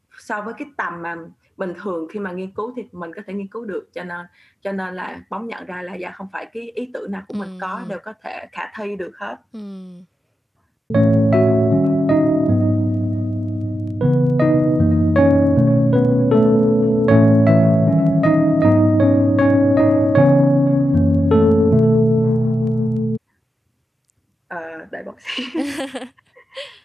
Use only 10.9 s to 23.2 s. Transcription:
X:1
M:4/4
L:1/16
Q:"Swing 16ths" 1/4=78
K:C#m
V:1 name="Tine electric piano"
[Cc]2 [Fe]4 [Dd]8 z2 | B2 [Dd]4 [Cc]4 [B,B]2 [A,A]3 z | [Cc]2 [E,e]4 [Dd]2 [Dd]2 [Cc]2 [Cc]2 [Dd]2 | [Cc]6 [A,A]8 z2 |]
V:2 name="Tine electric piano" clef=bass
[A,,E,A,]4 [D,=G,C]2 z2 [^G,,F,B,]2 z6 | [C,E,B,]2 z2 [F,,E,^A,]4 [B,,D,=A,]2 z6 | [A,,E,A,]2 z2 [D,=G,C]4 [^G,,F,B,]2 z6 | [C,E,B,]2 z2 [F,,E,^A,]4 [B,,D,=A,]2 z6 |]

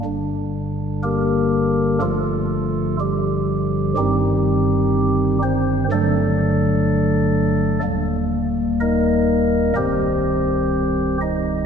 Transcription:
X:1
M:4/4
L:1/8
Q:1/4=62
K:Gm
V:1 name="Pipe organ"
z2 [B,GB]2 [A,FA]2 [G,G]2 | [G,EG]3 [Cc] [DAd]4 | z2 [EBe]2 [CGc]3 [Ee] |]
V:2 name="Pipe organ" clef=bass
[G,,,G,,D,G,D]4 [G,,,G,,D,F,]4 | [G,,,G,,E,C]4 [G,,,G,,D,^F,A,]4 | [E,,,E,,G,B,]4 [C,,,C,,E,G,]4 |]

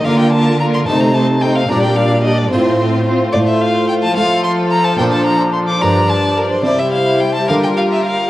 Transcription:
X:1
M:6/8
L:1/16
Q:3/8=73
K:Fmix
V:1 name="Violin"
f g a2 b c' a b a2 g f | b g f2 e d c4 z2 | [K:F] d e f2 g a f2 c'2 b a | g a b2 c' d' b2 a2 B c |
d e f2 g a f g f e f2 |]
V:2 name="Violin section"
B2 B2 B2 c2 c2 c2 | d2 d2 d2 c2 c2 c2 | [K:F] c6 A6- | A6 d6 |
c6 B6 |]
V:3 name="Violin section"
F2 F2 F2 E2 E2 E2 | D2 D2 D2 F2 F2 F2 | [K:F] F12 | D6 D6 |
E6 F6 |]
V:4 name="Harpsichord"
[D,B,F]6 [C,A,CE]6 | [B,,DG]6 [A,,Fc]6 | [K:F] A,,6 [A,Fc]6 | [B,,DB]6 [G,,DB]6 |
[C,CG]6 [D,B,B]6 |]
V:5 name="Viola section"
B,2 B,2 B,2 A,2 A,2 A,2 | G,2 G,2 G,2 C2 C2 C2 | [K:F] A,6 F,6- | F,12 |
G,12 |]
V:6 name="Cello section" clef=bass
D,6 C,6 | B,,6 A,,6 | [K:F] A,,6 A,6 | B,,6 G,,6 |
C,6 D,6 |]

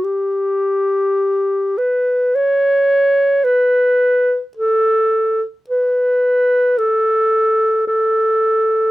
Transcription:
X:1
M:4/4
L:1/16
Q:1/4=54
K:Ador
V:1 name="Clarinet"
G6 B2 ^c4 B4 | A3 z B4 A4 A4 |]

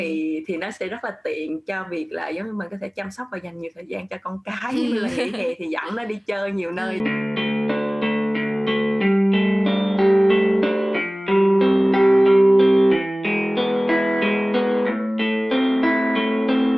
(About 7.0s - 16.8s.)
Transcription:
X:1
M:6/8
L:1/8
Q:3/8=61
K:Gmix
V:1 name="Clean electric guitar"
[D,A,D] A, D A, D, A, | G, A, D G A, D | F, G, C G G, C | E, ^G, B, E G, B, |
A,, A, C E A, C |]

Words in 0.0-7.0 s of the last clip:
thì thì nó sẽ rất là tiện cho việc là giống như mình có thể chăm sóc và dành nhiều thời gian cho con cái như là nghỉ hè thì dẫn nó đi chơi nhiều nơi ừ.